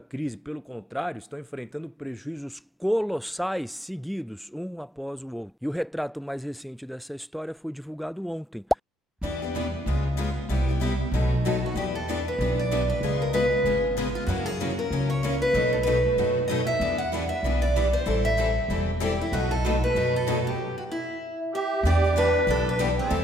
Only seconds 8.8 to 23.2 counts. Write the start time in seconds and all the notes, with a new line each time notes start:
9.21 E2 E3 G3 B3 D4 E4 G4 B4
9.42 B3 D4 G4
9.55 E3 G3 B3 D4 E4 G4 B4
9.86 C#2 C#3 G#3 B3 F4 G#4
10.18 C#3 G#3 B3 F4 G#4
10.49 C2 C3 G3 B3 E4 G4
10.69 B3 E4 G4
10.82 C3 G3 B3 E4 G4
11.11 B1 B2 F#3 A3 D#4 F#4 B4
11.45 B2 F#3 A3 D#4 F#4 A4 B4
11.66 F#4
11.75 E2 E3 G3 B3 D4 E4 G4 B4
11.95 A4
12.08 E3 G3 B3 D4 E4 G4 B4
12.28 B4
12.38 B1 E3 G3 B3 D4 E4 G4 B4
12.59 D5
12.71 E3 G3 B3 D4 E4 G4 B4
12.89 B4
13.01 C#2 C#3 G#3 B3 F4 G#4
13.22 A#4
13.33 C#3 G#3 B3 F4 G#4 B4
13.64 G#1 C#3 G#3 B3 F4 G#4
13.98 C#3 G#3 B3 F4 G#4
14.15 F4
14.26 F#2 C#3 E3 F#3 A#3 C#4 E4 F#4 A#4
14.46 G#4
14.60 C#3 E3 F#3 A#3 C#4 E4 F#4 A#4
14.79 A#4
14.90 C#2 C#3 E3 F#3 A#3 C#4 E4 F#4 A#4
15.10 C#5
15.23 C#3 E3 F#3 A#3 C#4 E4 F#4 A#4
15.42 B4
15.53 B1 B2 F#3 A3 D#4 F#4 B4
15.73 A4
15.83 B2 F#3 F#4 B4
15.87 A3 D#4 B4
16.17 F#2 B2 F#3 A3 D#4 F#4 B4
16.48 B2 F#3 A3 D#4 F#4 B4 D#5
16.67 E5
16.80 E2 E3 G3 B3 D4 E4 G4 B4
16.98 F#5
17.12 E3 G3 B3 D4 E4 G4 B4
17.29 E5
17.43 B1 E3 G3 B3 D4 E4 G4 B4
17.62 D5
17.76 E3 G3 B3 D4 E4 G4 B4
17.93 C5
18.06 A1 E3 G3 C4 E4 A4
18.25 E5
18.39 E3 G3 C4 E4 A4
18.68 E1 E3 G3 C4 E4 A4
19.01 E3 G3 C4 E4 G4 A4
19.21 E4
19.32 B1 B2 F#3 A3 D#4 F#4 B4
19.51 A4
19.65 B2 F#3 A3 D#4 F#4 B4
19.84 B4
19.95 F#2 B2 F#3 A3 D#4 F#4 B4
20.16 A4
20.27 B2 F#3 A3 D#4 F#4 B4
20.47 G4
20.78 F#4
20.92 E4
21.53 G4 E5
21.83 E2 E3 G3 B3 D4 E4 G4 B4 D5
22.04 B3 D4 G4
22.16 E3 G3 B3 D4 E4 G4 B4
22.47 B1 E3 G3 B3 D4 E4 G4 A4 B4
22.67 D4 B4
22.79 E3 G3 B3 D4 E4 G4 B4
22.98 C4 A4
23.10 E2 E3 G3 C4 E4 A4